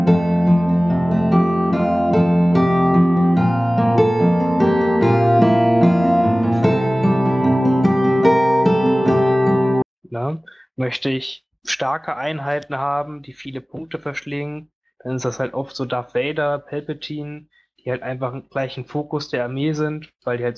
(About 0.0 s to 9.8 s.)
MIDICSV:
0, 0, Header, 1, 2, 480
1, 0, Start_track
1, 0, Key_signature, -1, "major"
1, 0, Tempo, 828729
1, 27, Time_signature, 4, 2, 24, 8
1, 2906, Tempo, 811908
1, 5748, End_track
2, 0, Start_track
2, 0, Title_t, "Steel-string acoustic guitar"
2, 0, Program_c, 0, 25
2, 37, Note_on_c, 0, 41, 60
2, 40, Note_on_c, 0, 53, 36
2, 41, Note_on_c, 0, 69, 77
2, 43, Note_on_c, 0, 57, 38
2, 49, Note_on_c, 0, 60, 37
2, 268, Note_off_c, 0, 53, 0
2, 271, Note_on_c, 0, 53, 53
2, 396, Note_off_c, 0, 60, 0
2, 398, Note_on_c, 0, 60, 35
2, 520, Note_on_c, 0, 48, 50
2, 636, Note_off_c, 0, 57, 0
2, 643, Note_on_c, 0, 57, 38
2, 757, Note_off_c, 0, 48, 0
2, 758, Note_off_c, 0, 53, 0
2, 760, Note_off_c, 0, 69, 0
2, 761, Note_on_c, 0, 53, 53
2, 764, Note_on_c, 0, 67, 67
2, 992, Note_off_c, 0, 41, 0
2, 999, Note_off_c, 0, 67, 0
2, 999, Note_on_c, 0, 41, 66
2, 1001, Note_on_c, 0, 65, 73
2, 1227, Note_off_c, 0, 53, 0
2, 1233, Note_off_c, 0, 65, 0
2, 1234, Note_on_c, 0, 53, 51
2, 1235, Note_on_c, 0, 69, 76
2, 1474, Note_off_c, 0, 69, 0
2, 1476, Note_on_c, 0, 48, 61
2, 1477, Note_on_c, 0, 67, 82
2, 1695, Note_off_c, 0, 53, 0
2, 1702, Note_on_c, 0, 53, 60
2, 1714, Note_off_c, 0, 48, 0
2, 1832, Note_off_c, 0, 60, 0
2, 1834, Note_on_c, 0, 60, 38
2, 1917, Note_off_c, 0, 53, 0
2, 1928, Note_off_c, 0, 57, 0
2, 1948, Note_off_c, 0, 67, 0
2, 1948, Note_on_c, 0, 46, 58
2, 1950, Note_on_c, 0, 65, 80
2, 1954, Note_off_c, 0, 41, 0
2, 2187, Note_on_c, 0, 58, 60
2, 2302, Note_off_c, 0, 65, 0
2, 2304, Note_on_c, 0, 69, 95
2, 2427, Note_off_c, 0, 46, 0
2, 2430, Note_on_c, 0, 41, 61
2, 2549, Note_off_c, 0, 60, 0
2, 2549, Note_on_c, 0, 60, 37
2, 2663, Note_off_c, 0, 58, 0
2, 2664, Note_on_c, 0, 67, 76
2, 2665, Note_on_c, 0, 58, 55
2, 2783, Note_off_c, 0, 60, 0
2, 2786, Note_on_c, 0, 60, 46
2, 2901, Note_on_c, 0, 46, 65
2, 2903, Note_off_c, 0, 69, 0
2, 2906, Note_off_c, 0, 41, 0
2, 2910, Note_on_c, 0, 65, 88
2, 3133, Note_off_c, 0, 58, 0
2, 3140, Note_off_c, 0, 67, 0
2, 3140, Note_on_c, 0, 58, 62
2, 3143, Note_on_c, 0, 64, 79
2, 3375, Note_on_c, 0, 41, 64
2, 3379, Note_off_c, 0, 65, 0
2, 3384, Note_off_c, 0, 46, 0
2, 3386, Note_on_c, 0, 65, 88
2, 3510, Note_off_c, 0, 60, 0
2, 3513, Note_on_c, 0, 60, 44
2, 3619, Note_off_c, 0, 41, 0
2, 3625, Note_on_c, 0, 45, 64
2, 3741, Note_on_c, 0, 46, 58
2, 3745, Note_off_c, 0, 45, 0
2, 3832, Note_off_c, 0, 58, 0
2, 3858, Note_on_c, 0, 48, 68
2, 3862, Note_off_c, 0, 64, 0
2, 3863, Note_off_c, 0, 46, 0
2, 3863, Note_off_c, 0, 65, 0
2, 3864, Note_on_c, 0, 55, 46
2, 3865, Note_off_c, 0, 60, 0
2, 3865, Note_on_c, 0, 69, 100
2, 3868, Note_on_c, 0, 60, 49
2, 3873, Note_on_c, 0, 64, 46
2, 4095, Note_off_c, 0, 55, 0
2, 4097, Note_on_c, 0, 55, 64
2, 4220, Note_off_c, 0, 64, 0
2, 4228, Note_on_c, 0, 64, 46
2, 4332, Note_off_c, 0, 48, 0
2, 4339, Note_on_c, 0, 48, 61
2, 4460, Note_off_c, 0, 60, 0
2, 4463, Note_on_c, 0, 60, 41
2, 4569, Note_off_c, 0, 55, 0
2, 4571, Note_on_c, 0, 55, 54
2, 4576, Note_off_c, 0, 64, 0
2, 4578, Note_on_c, 0, 67, 77
2, 4692, Note_off_c, 0, 60, 0
2, 4694, Note_on_c, 0, 60, 48
2, 4798, Note_off_c, 0, 48, 0
2, 4806, Note_on_c, 0, 48, 71
2, 4812, Note_off_c, 0, 69, 0
2, 4815, Note_on_c, 0, 70, 100
2, 5046, Note_off_c, 0, 55, 0
2, 5054, Note_on_c, 0, 55, 56
2, 5055, Note_off_c, 0, 70, 0
2, 5057, Note_on_c, 0, 69, 94
2, 5173, Note_off_c, 0, 60, 0
2, 5176, Note_on_c, 0, 60, 42
2, 5285, Note_off_c, 0, 48, 0
2, 5292, Note_on_c, 0, 48, 62
2, 5299, Note_off_c, 0, 67, 0
2, 5306, Note_on_c, 0, 67, 89
2, 5527, Note_off_c, 0, 55, 0
2, 5534, Note_on_c, 0, 55, 58
2, 5748, Note_off_c, 0, 48, 0
2, 5748, Note_off_c, 0, 55, 0
2, 5748, Note_off_c, 0, 60, 0
2, 5748, Note_off_c, 0, 67, 0
2, 5748, Note_off_c, 0, 69, 0
2, 5748, End_track
0, 0, End_of_file